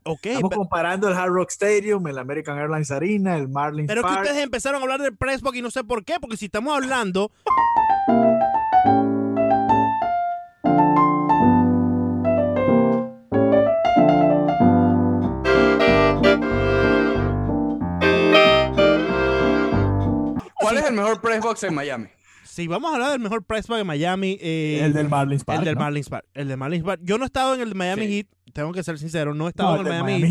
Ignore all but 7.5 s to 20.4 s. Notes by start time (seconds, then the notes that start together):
7.57 A#5
7.77 A5
7.90 G5
8.08 C3 A#3 E4 F5
8.23 E5
8.41 G5
8.54 A5
8.73 F#5
8.84 A2 G3 C#4 G5
9.37 E5
9.50 G5
9.68 A2 G3 C#4 A5
10.02 F5
10.64 D3 F3 C4 F5
10.78 A5
10.96 C6
11.29 A5
11.40 G2 F3 B3
12.25 E5
12.38 D5
12.56 C5
12.68 C3 E3 A#3
13.32 A2 G3 C#4 C#5
13.52 D5
13.66 E5
13.85 F5
13.96 D3 F3 C4 E5
14.09 F5
14.21 E5
14.30 D5
14.48 F5
14.60 G2 F3 B3
15.24 C2
15.45 A#3 E4 G4 C5
15.55 E3 A#3 C4 D4
15.79 D4 G4 A#4 E5
15.87 G1 G2
16.19 E3 A#3 C4 D4
16.23 A#3 E4 G4 D5
16.41 A#3 E4 G4 C5
16.50 G1
16.83 E3 A#3 C4 D4
17.15 G1
17.47 E3 A#3 C4 D4
17.81 F2
18.01 A3 D#4 G4 C5
18.12 F3 G3 A3 D#4
18.33 C4 G4 A4 D#5
18.44 C2 C3
18.76 F3 G3 A3 A#3 D#4 G4 D5
18.96 A#3 E4 G4 C5
19.09 C2
19.40 E3 A#3 C4 D4
19.72 G1 G2
20.05 E3 A#3 C4 D4
20.36 F2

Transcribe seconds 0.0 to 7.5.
Ok, Estamos comparando el Hard Rock Stadium, el American Airlines Arena, el Marlins pero es que Park. ustedes empezaron a hablar del pressbox y no sé por qué, porque si estamos hablando,